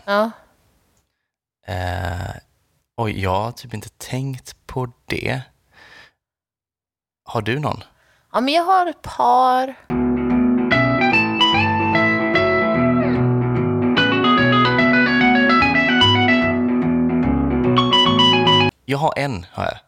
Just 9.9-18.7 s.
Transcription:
9.90 upright bass C#2, clean electric guitar E2 B2
10.17 clean electric guitar E2 B2
10.30 upright bass D2, clean electric guitar E2 B2
10.58 clean electric guitar E2 B2
10.71 upright bass B1, clean electric guitar E2 C#3, lead electric guitar E5
10.98 clean electric guitar E2 B2, lead electric guitar G5, muted upright bass stroke
11.11 upright bass A1, clean electric guitar A2 E3, lead electric guitar A5
11.39 clean electric guitar A2 E3, lead electric guitar B5, muted upright bass stroke
11.52 upright bass G1, clean electric guitar A2 E3, lead electric guitar A5
11.79 clean electric guitar A2 E3
11.93 upright bass A1, clean electric guitar A2 E3, lead electric guitar E5
12.20 clean electric guitar A2 E3, muted upright bass stroke
12.33 upright bass F#1, clean electric guitar A2 F#3, lead electric guitar E5
12.61 clean electric guitar A2 E3, muted upright bass stroke
12.74 upright bass E1, clean electric guitar E2 B2
13.02 clean electric guitar E2 B2
13.15 upright bass B1, clean electric guitar E2 B2
13.41 clean electric guitar E2 B2
13.55 upright bass G#1, clean electric guitar E2 B2
13.82 clean electric guitar E2 B2, muted upright bass stroke
13.95 upright bass A1, clean electric guitar E2 C#3, lead electric guitar B4
14.12 lead electric guitar F#4
14.23 clean electric guitar E2 B2, lead electric guitar G#4, muted upright bass stroke
14.36 upright bass B1, clean electric guitar E2 B2, lead electric guitar C#5
14.52 lead electric guitar G#4
14.64 clean electric guitar E2 B2, lead electric guitar B4
14.78 upright bass C#2, clean electric guitar E2 B2, lead electric guitar E5
14.93 lead electric guitar B4
15.05 clean electric guitar E2 B2, lead electric guitar C#5
15.19 upright bass D2, clean electric guitar E2 B2, lead electric guitar F#5
15.35 lead electric guitar C#5
15.46 clean electric guitar E2 B2, lead electric guitar E5
15.60 clean electric guitar E2 C#3, upright bass E2, lead electric guitar G#5
15.75 lead electric guitar E5
15.87 clean electric guitar E2 B2, lead electric guitar F#5
16.00 clean electric guitar E2 B2, upright bass G#2, lead electric guitar B5
16.15 lead electric guitar F#5
16.28 clean electric guitar E2 B2, lead electric guitar E5, muted upright bass stroke
16.41 clean electric guitar E2 B2, upright bass F#2
16.68 clean electric guitar E2 B2, muted upright bass stroke
16.82 upright bass E2, clean electric guitar E2 B2
17.09 clean electric guitar E2 B2
17.23 upright bass C#2, clean electric guitar E2 C#3
17.50 clean electric guitar E2 B2
17.64 upright bass B1, clean electric guitar B2 F#3
17.78 lead electric guitar C#6
17.91 clean electric guitar B2 F#3, lead electric guitar B5
18.05 upright bass A1, clean electric guitar B2 F#3, lead electric guitar C#6
18.19 lead electric guitar B5
18.31 clean electric guitar B2 F#3, lead electric guitar G#5
18.44 upright bass G#1, clean electric guitar B2 F#3, lead electric guitar B5
18.60 lead electric guitar G#5

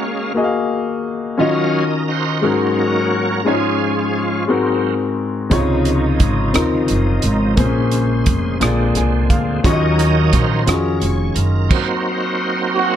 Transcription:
Already playing: tonewheel organ G#3 A#3 C#4 F5, grand piano A#3 F#4 G#4 F5
0.34 grand piano A#3 F#4 G#4 D#5
0.44 grand piano F5
1.38 grand piano D#3 C#4 F4 F#4 D#5, tonewheel organ F#3 C#4 A#4 D#5 F5
2.08 tonewheel organ D#4 F#4 C5
2.41 grand piano G#2 G#3 C#4 F#4 A#4, tonewheel organ F#3 A#3 C#4
2.79 tonewheel organ C#4 F#4 A#4
3.45 grand piano G#2 G#3 C#4 D#4 C#5, tonewheel organ F3 G#3 C#4 F4 G#4
3.53 grand piano F4
4.47 grand piano G#2 G#3 C4 F#4 A#4, tonewheel organ F#3 A#3 C4
5.50 upright bass C#2, grand piano C3 C#3 D#4 F4 C#5, tonewheel organ D#3 F3 D#4, kick, closed hi-hat
5.85 closed hi-hat
6.20 upright bass G#1, kick, closed hi-hat
6.53 upright bass D#2, grand piano C4 D#4 F4 A#4, cross-stick, closed hi-hat
6.88 upright bass F#1, closed hi-hat
7.22 upright bass G#1, closed hi-hat
7.56 upright bass A#1, grand piano A#2 A#3 C4 G#4 C5, tonewheel organ C#3 G#3, kick, closed hi-hat
7.60 grand piano C#4, tonewheel organ C5
7.91 closed hi-hat
8.26 upright bass F1, kick, closed hi-hat
8.60 upright bass A#1, grand piano A#2 A#3 F4 G#4 D5, tonewheel organ D3 G#3 C4, cross-stick, closed hi-hat
8.95 upright bass C2, grand piano G#5, cross-stick, closed hi-hat
9.30 upright bass D2, grand piano F5, kick, closed hi-hat
9.63 upright bass D#2, tonewheel organ D#3 F#3 C#4 D#4 A#4 D#5, grand piano D#3 C#4 F4 F#4 C#5, kick, closed hi-hat
9.73 grand piano D#5
9.99 closed hi-hat
10.32 upright bass A#1, tonewheel organ C5, kick, closed hi-hat
10.66 upright bass F2, grand piano C#4 F4 F#4 G#4, tonewheel organ A#4, cross-stick, closed hi-hat
11.00 upright bass F1, tonewheel organ C#5, closed hi-hat
11.35 upright bass F#1, tonewheel organ A#4, closed hi-hat
11.69 tonewheel organ F#3 A#3 C4 D#4 F#4 C5, kick, crash
12.75 horn section A#3 C4 F#4

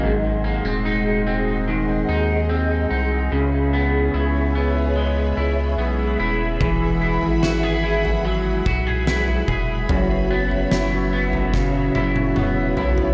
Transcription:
Already playing: clean electric guitar C#3 F#3 A#3 D#4, overdriven electric guitar D#4
0.03 sub bass G#1, clean electric guitar G#2, string machine G#4 D#5 F#5 C6
0.44 clean electric guitar A#3
0.64 sub bass D#1, clean electric guitar C4
0.85 clean electric guitar D#4
1.27 clean electric guitar C4
1.68 clean electric guitar D#3
2.09 sub bass D#2, clean electric guitar D#4
2.49 clean electric guitar C4
2.91 sub bass C2, clean electric guitar D#4
3.32 sub bass C#2, clean electric guitar C#3, string machine C#5 E5 B5
3.73 clean electric guitar B3
4.14 sub bass C#2, clean electric guitar E4
4.55 clean electric guitar B3
4.96 clean electric guitar G#3
5.37 sub bass C#2, clean electric guitar E4
5.78 sub bass B1, clean electric guitar B3
6.19 sub bass D#1, clean electric guitar E4
6.60 sub bass E1, clean electric guitar E3, string machine F#5, kick, floor tom
7.01 clean electric guitar E4
7.22 sub bass G#1, floor tom
7.43 clean electric guitar F#4, snare
7.63 clean electric guitar G#4
7.84 clean electric guitar E4
8.05 floor tom
8.25 clean electric guitar F#3
8.66 sub bass B1, clean electric guitar F#4, kick
8.87 clean electric guitar G#4
9.07 clean electric guitar E4, snare
9.28 floor tom
9.48 sub bass E1, clean electric guitar G#4, kick
9.89 sub bass F#1, clean electric guitar F#2, string machine F#4 C#5 E5, floor tom
10.31 clean electric guitar B3
10.51 floor tom
10.71 sub bass F#1, clean electric guitar E4, snare
11.13 clean electric guitar B3
11.33 floor tom
11.54 clean electric guitar C#3, kick, snare
11.95 sub bass F#1, clean electric guitar E4, high tom
12.16 high tom
12.36 sub bass E1, clean electric guitar B3, mid tom
12.77 sub bass B1, clean electric guitar E4, floor tom
12.98 floor tom

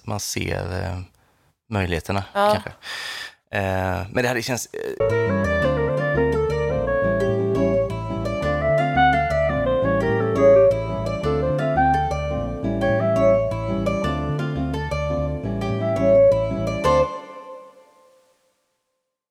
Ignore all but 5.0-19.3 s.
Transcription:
Already playing: clarinet A4
5.09 fingered electric bass A2, cuban tres E4, clarinet A#4
5.26 fingered electric bass G2, nylon-string guitar E3 G3 C#4 E4, clarinet C#5
5.44 fingered electric bass E2, cuban tres D5, clarinet D5
5.61 fingered electric bass D2, nylon-string guitar D3 A3 C4 F4, cuban tres D4
5.65 clarinet C5
5.77 clarinet A#4
5.88 fingered electric bass D3, clarinet C5
5.97 nylon-string guitar D3 A3 C4 F4, cuban tres F4, clarinet D5
6.14 fingered electric bass D2, nylon-string guitar A3 C4 F4, clarinet A#4
6.32 cuban tres A4, clarinet A4, muted nylon-string guitar stroke
6.49 fingered electric bass D2, clarinet A#4, cuban tres D5
6.68 nylon-string guitar D3 A3 C4 F4, clarinet C5
6.76 fingered electric bass A#1
6.87 clarinet C#5
7.02 fingered electric bass A1, nylon-string guitar E3 G3 C#4 E4
7.20 cuban tres G4
7.28 fingered electric bass A2
7.38 nylon-string guitar E3 G3 C#4 E4
7.54 fingered electric bass A1, nylon-string guitar G3 C#4 E4, cuban tres C#5
7.73 muted nylon-string guitar stroke
7.90 fingered electric bass A1, cuban tres E4
8.08 nylon-string guitar E3 G3 C#4 E4
8.16 fingered electric bass A1
8.25 cuban tres D5
8.42 fingered electric bass D2, nylon-string guitar D3 A3 C4 F4, cuban tres D4, clarinet D5
8.62 clarinet E5
8.68 fingered electric bass D3
8.78 nylon-string guitar D3 A3 C4 F4, cuban tres F4, clarinet F5
8.94 fingered electric bass D2, nylon-string guitar A3 C4 F4, clarinet F#5
9.13 cuban tres A4, clarinet F5, muted nylon-string guitar stroke
9.30 fingered electric bass D2, cuban tres D5, clarinet E5
9.48 nylon-string guitar D3 A3 C4 F4, clarinet D5
9.56 fingered electric bass A#1
9.66 clarinet C5
9.82 fingered electric bass A1, nylon-string guitar E3 G3 C#4 E4, clarinet C#5
10.00 cuban tres G4, clarinet A#4
10.08 fingered electric bass A2
10.18 nylon-string guitar E3 G3 C#4 E4, clarinet A4
10.35 fingered electric bass A1, nylon-string guitar G3 C#4 E4, clarinet G#4, cuban tres C#5
10.54 clarinet G4, muted nylon-string guitar stroke
10.70 fingered electric bass A1, cuban tres E4
10.88 nylon-string guitar E3 G3 C#4 E4
10.97 fingered electric bass A1
11.06 cuban tres D5
11.23 fingered electric bass D2, nylon-string guitar D3 A3 C4 F4, cuban tres D4, clarinet A4
11.42 clarinet C5
11.49 fingered electric bass D3
11.58 nylon-string guitar D3 A3 C4 F4, cuban tres F4, clarinet E5
11.75 fingered electric bass D2, nylon-string guitar A3 C4 F4, clarinet G5
11.93 cuban tres A4, muted nylon-string guitar stroke
12.10 fingered electric bass D2, cuban tres D5
12.29 nylon-string guitar D3 A3 C4 F4
12.36 fingered electric bass A#1
12.63 fingered electric bass A1, nylon-string guitar E3 G3 C#4 E4
12.81 cuban tres G4, clarinet C#5
12.89 fingered electric bass A2
12.99 nylon-string guitar E3 G3 C#4 E4, clarinet E5
13.16 fingered electric bass A1, nylon-string guitar G3 C#4 E4, cuban tres C#5
13.33 muted nylon-string guitar stroke
13.51 fingered electric bass A1, cuban tres E4
13.68 nylon-string guitar E3 G3 C#4 E4
13.76 fingered electric bass A1
13.86 cuban tres D5
14.03 fingered electric bass D2, nylon-string guitar D3 A3 C4 F4, cuban tres D4
14.29 fingered electric bass D3
14.38 nylon-string guitar D3 A3 C4 F4, cuban tres F4
14.55 fingered electric bass D2, nylon-string guitar A3 C4 F4
14.73 cuban tres A4, muted nylon-string guitar stroke
14.91 fingered electric bass D2, cuban tres D5
15.09 nylon-string guitar D3 A3 C4 F4
15.17 fingered electric bass D2
15.43 fingered electric bass A1, nylon-string guitar E3 G3 C#4 E4
15.61 cuban tres G4, clarinet C#5
15.70 fingered electric bass A2
15.79 nylon-string guitar E3 G3 C#4 E4, clarinet E5
15.96 fingered electric bass A1, nylon-string guitar G3 C#4 E4, cuban tres C#5
16.14 muted nylon-string guitar stroke
16.31 fingered electric bass A1, cuban tres E4
16.49 nylon-string guitar E3 G3 C#4 E4
16.57 fingered electric bass A1
16.67 cuban tres D5
16.84 fingered electric bass D2, nylon-string guitar D3 A3 C4 F4, cuban tres D4 A4 C5

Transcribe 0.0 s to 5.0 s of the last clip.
Man ser eh, möjligheterna Ja. kanske. Eh, men det här det känns eh,